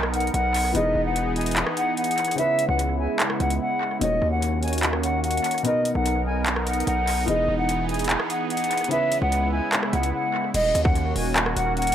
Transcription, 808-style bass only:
0.00 0.30 B1 loud
0.34 0.73 B1 loud
0.75 0.94 E1 loud
0.95 1.64 E1 loud
2.69 3.08 C#2 loud
3.40 3.60 C#2 loud
4.01 4.21 D#1 loud
4.22 5.40 D#2 loud
5.95 6.83 B1 loud
6.87 7.26 B1 loud
7.28 7.47 E1 loud
7.48 8.17 E1 loud
9.22 9.61 C#2 loud
9.93 10.13 C#2 loud
10.54 10.74 D#1 loud
10.75 11.14 D#2 loud
11.16 11.55 D#1 loud
11.56 11.94 D#1 loud

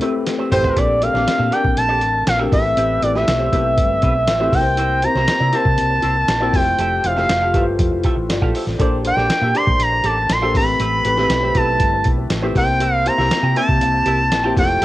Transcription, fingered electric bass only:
0.52 0.72 A1 medium
0.76 1.08 A#1 medium
1.14 1.25 A#1 medium
1.27 muted fingered electric bass stroke soft
1.39 1.50 A#2 loud
1.64 1.75 A#1 medium
1.77 2.02 A#1 medium
2.02 2.23 A1 loud
2.27 2.48 A#1 medium
2.52 2.73 A1 loud
2.77 2.98 A1 loud
3.02 3.23 A1 medium
3.28 3.49 B1 medium
3.53 3.79 B1 medium
3.78 3.98 G1 medium
4.03 4.28 B1 loud
4.28 4.49 A1 medium
4.53 5.05 C2 loud
5.15 5.26 C2 medium
5.40 5.51 C3 medium
5.65 5.76 C3 medium
5.78 5.99 C2 medium
6.03 6.24 C2 medium
6.28 6.49 A#1 medium
6.53 6.74 F1 loud
6.78 6.99 F1 medium
7.04 7.25 F1 medium
7.29 7.54 F1 medium
7.54 7.75 G1 medium
7.79 7.89 F2 loud
7.92 8.02 F1 medium
8.17 8.29 A1 medium
8.29 8.40 G1 medium
8.42 8.52 A#1 medium
8.67 8.77 A1 medium
8.79 9.11 A#1 medium
9.17 9.27 A#1 medium
9.29 muted fingered electric bass stroke soft
9.42 9.52 A#2 medium
9.67 9.77 A#1 medium
9.79 10.00 A#1 medium
10.04 10.25 A1 medium
10.29 10.55 A#1 medium
10.55 10.76 A1 loud
10.80 11.01 A1 medium
11.05 11.26 A1 medium
11.30 11.51 B1 medium
11.55 11.76 B1 medium
11.80 12.01 G1 loud
12.05 12.26 B1 medium
12.30 12.51 A1 medium
12.55 13.08 C2 loud
13.18 13.29 C2 medium
13.30 muted fingered electric bass stroke soft
13.43 13.54 C3 medium
13.69 13.79 C3 medium
13.81 14.02 C2 medium
14.06 14.31 C2 medium
14.31 14.52 A#1 loud
14.57 14.78 F1 loud
14.81 14.84 F1 medium

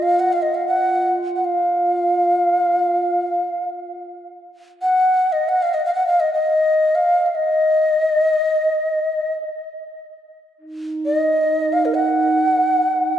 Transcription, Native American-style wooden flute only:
0.02 0.21 F5 medium
0.19 0.34 F#5 medium
0.33 0.44 F5 medium
0.42 0.56 D#5 medium
0.54 0.67 F5 medium
0.67 1.13 F#5 medium
1.36 1.46 F#5 soft
1.45 3.67 F5 medium
4.82 5.34 F#5 medium
5.32 5.50 D#5 medium
5.49 5.64 F#5 medium
5.62 5.75 F5 medium
5.74 5.85 D#5 medium
5.85 5.94 F5 medium
5.94 6.06 F#5 medium
6.07 6.21 F5 medium
6.20 6.33 D#5 medium
6.34 6.97 D#5 medium
6.95 7.26 F5 medium
7.26 7.37 F5 soft
7.35 9.34 D#5 medium
11.06 11.74 D#5 medium
11.73 11.87 F5 medium
11.85 11.96 A#4 medium
11.95 13.18 F#5 medium

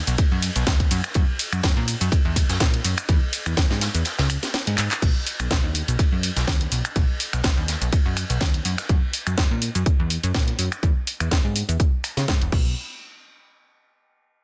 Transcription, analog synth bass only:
0.07 0.16 B1 medium
0.32 0.50 F#2 medium
0.56 0.64 B1 loud
0.91 1.01 F#2 medium
1.15 1.26 F#2 loud
1.53 1.61 F#2 medium
1.77 1.95 A#2 medium
2.01 2.10 F#2 medium
2.25 2.44 E2 medium
2.49 2.58 F#2 loud
2.60 2.80 A#2 loud
2.85 2.95 F#2 medium
3.09 3.19 E2 loud
3.46 3.55 E2 medium
3.70 3.89 G#2 medium
3.95 4.03 E2 medium
4.19 4.37 C#2 medium
4.67 4.76 G#2 loud
4.78 4.89 G#2 medium
5.02 5.13 B1 loud
5.40 5.48 B1 medium
5.51 5.61 B1 medium
5.64 5.82 D#2 medium
5.88 5.97 B1 medium
6.12 6.31 F#2 medium
6.36 6.45 B1 loud
6.72 6.82 B1 medium
6.96 7.06 B1 loud
7.33 7.42 B1 medium
7.57 7.76 D#2 medium
7.81 7.90 B1 medium
8.06 8.24 F#2 medium
8.30 8.39 B1 loud
8.41 8.60 D#2 loud
8.65 8.76 F#2 medium
8.89 9.00 F#2 loud
9.27 9.35 F#2 medium
9.51 9.70 A#2 medium
9.75 9.84 F#2 medium
9.99 10.18 E2 medium
10.24 10.32 F#2 loud
10.59 10.69 F#2 medium
10.83 10.93 E2 loud
11.20 11.29 E2 medium
11.31 11.42 E2 medium
11.44 11.63 G#2 medium
11.69 11.77 E2 medium
12.17 12.26 C#3 loud
12.28 12.39 G#2 medium
12.41 12.50 E1 medium
12.52 12.75 B1 loud

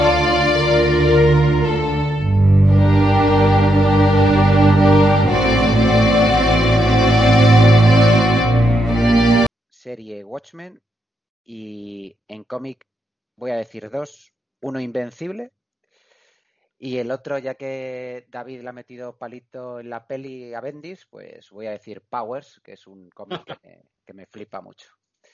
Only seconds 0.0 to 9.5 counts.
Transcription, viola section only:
0.00 1.61 F4 soft
2.71 3.73 D4 soft
3.74 4.75 D4 soft
4.78 5.28 D4 soft
5.29 5.78 C4 soft
5.80 6.80 C4 soft
6.82 7.84 C4 soft
7.86 8.37 C4 soft
8.90 9.47 A#3 soft

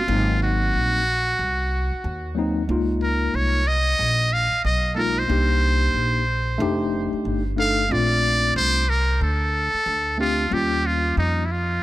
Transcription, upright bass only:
0.08 0.70 G#1 loud
0.74 1.36 A#1 medium
1.39 1.89 C2 medium
1.92 muted upright bass stroke soft
2.04 2.66 D#2 medium
2.69 3.31 C#2 loud
3.34 3.96 C2 medium
3.99 4.50 A#1 medium
4.52 muted upright bass stroke soft
4.65 5.27 B1 medium
5.30 5.92 C2 loud
5.94 6.57 A#1 medium
6.60 7.11 F1 loud
7.13 muted upright bass stroke soft
7.25 7.87 G1 medium
7.91 8.53 A#1 loud
8.56 9.18 C2 medium
9.21 9.72 D2 medium
9.74 muted upright bass stroke soft
9.86 10.48 D2 medium
10.52 11.14 D#2 loud
11.17 11.79 F2 medium

